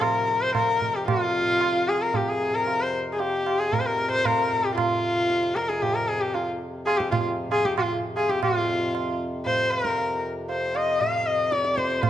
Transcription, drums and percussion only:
0.01 tabla na, tabla ge
0.28 tabla te
0.55 tabla na, tabla ge
0.81 tabla ge
1.08 tabla na, tabla ge
1.61 tabla na
2.14 tabla tin, tabla ge
2.67 tabla tin
3.20 tabla tin
3.46 tabla na
3.73 tabla tin, tabla ge
4.25 tabla na, tabla ge
4.52 tabla ge
4.78 tabla na, tabla ge
5.30 tabla te
5.43 tabla te
5.56 tabla ke
5.70 tabla te
5.82 tabla tin, tabla ge
6.35 tabla tin
6.87 tabla na
7.00 tabla ke
7.12 tabla na, tabla ge
7.52 tabla na
7.65 tabla ke
7.78 tabla na, tabla ge
8.17 tabla na
8.29 tabla ke
8.43 tabla na, tabla ge
8.95 tabla na
9.46 tabla tin, tabla ge
9.72 tabla na
9.85 tabla ke
9.98 tabla tin
10.49 tabla tin
10.75 tabla na
11.01 tabla tin, tabla ge
11.52 tabla te
11.65 tabla te
11.78 tabla ke
11.90 tabla te
12.03 tabla na, tabla ge

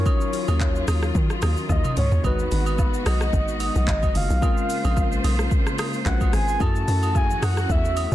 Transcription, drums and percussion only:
0.06 kick, high agogo, shaker
0.21 shaker
0.33 open hi-hat, shaker
0.48 high agogo, shaker
0.60 kick, clap, low woodblock, shaker
0.75 shaker
0.88 cross-stick, open hi-hat, high agogo, shaker
1.03 cross-stick, shaker
1.15 kick, shaker
1.30 cross-stick, shaker
1.42 cross-stick, open hi-hat, high agogo, shaker
1.57 shaker
1.69 kick, high tom, low woodblock, shaker
1.84 mid tom, high agogo, shaker
1.97 mid tom, open hi-hat, shaker
2.12 floor tom, shaker
2.24 kick, high agogo, shaker
2.39 shaker
2.52 open hi-hat, shaker
2.66 high agogo, shaker
2.79 kick, low woodblock, shaker
2.94 shaker
3.06 cross-stick, open hi-hat, high agogo, shaker
3.21 cross-stick, shaker
3.33 kick, shaker
3.48 shaker
3.60 open hi-hat, high agogo, shaker
3.75 shaker
3.88 kick, clap, low woodblock, shaker
4.03 kick, high agogo, shaker
4.15 open hi-hat, shaker
4.30 shaker
4.42 kick, high agogo, shaker
4.57 shaker
4.70 open hi-hat, shaker
4.84 high agogo, shaker
4.97 kick, low woodblock, shaker
5.12 shaker
5.24 open hi-hat, high agogo, shaker
5.39 cross-stick, shaker
5.51 kick, shaker
5.67 cross-stick, shaker
5.78 cross-stick, open hi-hat, high agogo, shaker
5.93 shaker
6.06 kick, clap, low woodblock, shaker
6.21 kick, high agogo, shaker
6.33 cross-stick, open hi-hat, shaker
6.48 shaker
6.60 kick, high agogo, shaker
6.76 shaker
6.88 open hi-hat, shaker
7.03 high agogo, shaker
7.15 kick, low woodblock, shaker
7.30 shaker
7.42 cross-stick, open hi-hat, high agogo, shaker
7.57 cross-stick, shaker
7.70 kick, shaker
7.85 shaker
7.97 open hi-hat, high agogo, shaker
8.12 shaker

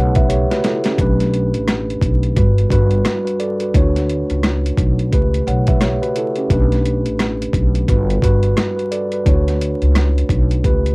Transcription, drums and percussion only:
0.15 kick, closed hi-hat
0.30 closed hi-hat
0.51 snare, closed hi-hat
0.64 snare, closed hi-hat
0.84 snare, closed hi-hat
0.98 kick, closed hi-hat
1.20 snare, closed hi-hat
1.34 closed hi-hat
1.54 closed hi-hat
1.68 cross-stick, snare, closed hi-hat
1.90 closed hi-hat
2.01 kick, closed hi-hat
2.23 closed hi-hat
2.37 kick, closed hi-hat
2.58 closed hi-hat
2.70 kick, closed hi-hat
2.91 closed hi-hat
3.05 cross-stick, snare, closed hi-hat
3.27 closed hi-hat
3.40 closed hi-hat
3.60 closed hi-hat
3.74 kick, closed hi-hat
3.96 snare, closed hi-hat
4.09 closed hi-hat
4.30 closed hi-hat
4.43 cross-stick, snare, closed hi-hat
4.66 closed hi-hat
4.77 kick, closed hi-hat
4.99 closed hi-hat
5.12 kick, closed hi-hat
5.34 closed hi-hat
5.48 closed hi-hat
5.67 kick, closed hi-hat
5.81 cross-stick, snare, closed hi-hat
6.03 closed hi-hat
6.16 closed hi-hat
6.36 closed hi-hat
6.50 kick, closed hi-hat
6.72 snare, closed hi-hat
6.85 closed hi-hat
7.06 closed hi-hat
7.19 cross-stick, snare, closed hi-hat
7.42 closed hi-hat
7.53 kick, closed hi-hat
7.75 closed hi-hat
7.88 kick, closed hi-hat
8.10 closed hi-hat
8.22 kick, closed hi-hat
8.43 closed hi-hat
8.57 cross-stick, snare, closed hi-hat
8.79 closed hi-hat
8.92 closed hi-hat
9.12 closed hi-hat
9.26 kick, closed hi-hat
9.48 snare, closed hi-hat
9.61 closed hi-hat
9.82 closed hi-hat
9.95 cross-stick, snare, closed hi-hat
10.18 closed hi-hat
10.29 kick, closed hi-hat
10.51 closed hi-hat
10.64 kick, closed hi-hat
10.86 closed hi-hat

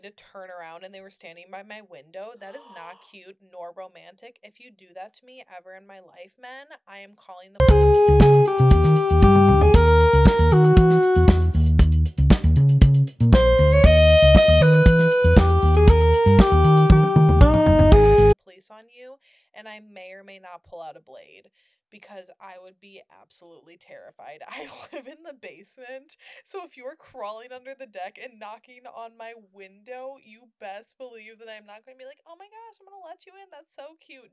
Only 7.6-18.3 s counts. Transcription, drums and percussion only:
7.68 kick, closed hi-hat
7.81 closed hi-hat
7.94 closed hi-hat
8.07 closed hi-hat
8.20 kick, snare
8.33 closed hi-hat
8.45 closed hi-hat
8.58 closed hi-hat
8.71 kick, closed hi-hat
8.83 snare, closed hi-hat
8.96 closed hi-hat
9.10 closed hi-hat
9.22 kick, high tom
9.36 mid tom
9.48 mid tom
9.61 floor tom
9.74 kick, closed hi-hat
9.87 closed hi-hat
10.00 closed hi-hat
10.13 closed hi-hat
10.25 kick, snare
10.39 closed hi-hat
10.51 closed hi-hat
10.64 closed hi-hat
10.77 kick, closed hi-hat
10.90 snare, closed hi-hat
11.02 closed hi-hat
11.15 closed hi-hat
11.28 kick, snare
11.42 closed hi-hat
11.54 open hi-hat
11.66 closed hi-hat
11.79 kick, closed hi-hat
11.92 closed hi-hat
12.05 closed hi-hat
12.18 closed hi-hat
12.30 kick, snare
12.44 closed hi-hat
12.56 closed hi-hat
12.69 closed hi-hat
12.81 kick, closed hi-hat
12.94 closed hi-hat
13.07 closed hi-hat
13.20 closed hi-hat
13.33 kick, snare
13.46 closed hi-hat
13.58 open hi-hat
13.71 closed hi-hat
13.84 kick, closed hi-hat
13.97 closed hi-hat
14.10 closed hi-hat
14.22 closed hi-hat
14.35 kick, snare
14.48 closed hi-hat
14.60 closed hi-hat
14.74 closed hi-hat
14.86 kick, closed hi-hat
14.99 snare, closed hi-hat
15.11 closed hi-hat
15.25 closed hi-hat
15.37 kick, snare
15.50 closed hi-hat
15.62 open hi-hat
15.74 closed hi-hat
15.88 kick, closed hi-hat
16.01 closed hi-hat
16.14 closed hi-hat
16.26 closed hi-hat
16.39 kick, snare
16.52 closed hi-hat
16.64 closed hi-hat
16.77 closed hi-hat
16.90 kick, high tom
17.03 high tom
17.16 mid tom
17.29 mid tom
17.41 kick, mid tom
17.54 mid tom
17.66 floor tom
17.79 floor tom
17.92 kick, crash
18.05 closed hi-hat
18.18 closed hi-hat
18.30 closed hi-hat

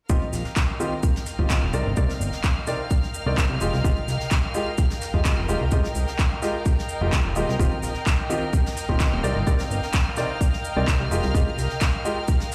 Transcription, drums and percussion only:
0.09 kick, shaker
0.22 closed hi-hat
0.33 snare, shaker
0.45 snare
0.56 kick, snare, clap, shaker
0.80 shaker
1.03 kick, shaker
1.16 snare
1.26 snare, shaker
1.39 kick
1.49 kick, snare, clap, shaker
1.73 shaker
1.97 kick, shaker
2.09 snare
2.21 shaker
2.32 snare
2.44 kick, snare, clap, shaker
2.67 snare, shaker
2.90 kick, shaker
3.03 snare
3.14 shaker
3.38 kick, snare, clap, shaker
3.61 shaker
3.73 snare
3.84 kick, shaker
3.96 closed hi-hat
4.08 snare, shaker
4.20 snare
4.31 kick, snare, clap, shaker
4.54 shaker
4.78 kick, shaker
4.90 snare
5.01 snare, shaker
5.14 kick
5.25 kick, snare, clap, shaker
5.49 shaker
5.71 kick, shaker
5.84 snare
5.95 shaker
6.08 snare
6.19 kick, snare, clap, shaker
6.42 snare, shaker
6.65 kick, shaker
6.79 snare
6.89 shaker
7.12 kick, snare, clap, shaker
7.36 shaker
7.49 snare
7.60 kick, shaker
7.71 closed hi-hat
7.83 snare, shaker
7.94 snare
8.06 kick, snare, clap, shaker
8.30 shaker
8.53 kick, shaker
8.66 snare
8.76 snare, shaker
8.89 kick
9.00 kick, snare, clap, shaker
9.24 shaker
9.47 kick, shaker
9.59 snare
9.71 shaker
9.83 snare
9.93 kick, snare, clap, shaker
10.16 snare, shaker
10.41 kick, shaker
10.53 snare
10.64 shaker
10.88 kick, snare, clap, shaker
11.12 shaker
11.23 snare
11.35 kick, shaker
11.47 closed hi-hat
11.58 snare, shaker
11.70 snare
11.81 kick, snare, clap, shaker
12.05 shaker
12.28 kick, shaker
12.40 snare
12.52 snare

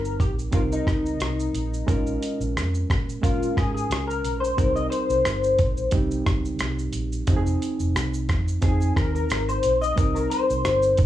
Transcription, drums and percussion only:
0.05 shaker
0.20 kick, closed hi-hat, shaker
0.39 shaker
0.52 kick, closed hi-hat, shaker
0.72 shaker
0.87 kick, cross-stick, closed hi-hat, shaker
1.06 shaker
1.20 cross-stick, closed hi-hat, shaker
1.40 shaker
1.55 closed hi-hat, shaker
1.74 shaker
1.88 kick, closed hi-hat, shaker
2.07 shaker
2.23 closed hi-hat, shaker
2.41 shaker
2.57 cross-stick, closed hi-hat, shaker
2.74 shaker
2.90 kick, cross-stick, closed hi-hat, shaker
3.09 shaker
3.23 kick, closed hi-hat, shaker
3.43 shaker
3.57 kick, cross-stick, closed hi-hat, shaker
3.77 shaker
3.91 cross-stick, closed hi-hat, shaker
4.10 shaker
4.25 closed hi-hat, shaker
4.44 shaker
4.58 kick, closed hi-hat, shaker
4.76 shaker
4.92 closed hi-hat, shaker
5.10 shaker
5.25 cross-stick, closed hi-hat, shaker
5.44 shaker
5.59 kick, closed hi-hat, shaker
5.77 shaker
5.91 kick, closed hi-hat, shaker
6.11 shaker
6.26 kick, cross-stick, closed hi-hat, shaker
6.45 shaker
6.59 cross-stick, closed hi-hat, shaker
6.79 shaker
6.93 closed hi-hat, shaker
7.12 shaker
7.27 kick, closed hi-hat, shaker
7.46 shaker
7.62 closed hi-hat, shaker
7.80 shaker
7.81 shaker
7.96 cross-stick, closed hi-hat, shaker
8.14 shaker
8.29 kick, cross-stick, closed hi-hat, shaker
8.48 shaker
8.61 kick, closed hi-hat, shaker
8.80 shaker
8.96 kick, cross-stick, closed hi-hat, shaker
9.15 shaker
9.29 cross-stick, closed hi-hat, shaker
9.49 shaker
9.63 closed hi-hat, shaker
9.82 shaker
9.83 shaker
9.98 kick, closed hi-hat, shaker
10.16 shaker
10.17 shaker
10.31 closed hi-hat, shaker
10.50 shaker
10.65 cross-stick, closed hi-hat, shaker
10.82 shaker
10.97 kick, closed hi-hat, shaker
11.01 shaker

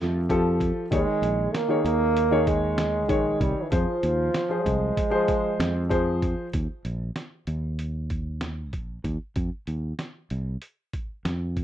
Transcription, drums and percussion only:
0.29 kick, closed hi-hat
0.60 kick, closed hi-hat
0.92 kick, closed hi-hat
1.23 closed hi-hat
1.55 snare, closed hi-hat
1.86 closed hi-hat
2.17 closed hi-hat
2.47 kick, closed hi-hat
2.78 snare, closed hi-hat
3.09 kick, closed hi-hat
3.41 kick, closed hi-hat
3.72 kick, closed hi-hat
4.03 closed hi-hat
4.34 snare, closed hi-hat
4.66 kick, closed hi-hat
4.97 kick, closed hi-hat
5.28 kick, closed hi-hat
5.60 snare, closed hi-hat
5.91 kick, closed hi-hat
6.22 kick, closed hi-hat
6.53 kick, closed hi-hat
6.85 closed hi-hat
7.16 snare, closed hi-hat
7.47 closed hi-hat
7.79 closed hi-hat
8.10 kick, closed hi-hat
8.41 snare, closed hi-hat
8.73 kick, closed hi-hat
9.04 kick, closed hi-hat
9.36 kick, closed hi-hat
9.67 closed hi-hat
9.99 snare, closed hi-hat
10.30 closed hi-hat
10.62 closed hi-hat
10.93 kick, closed hi-hat
11.25 snare, closed hi-hat
11.57 kick, closed hi-hat

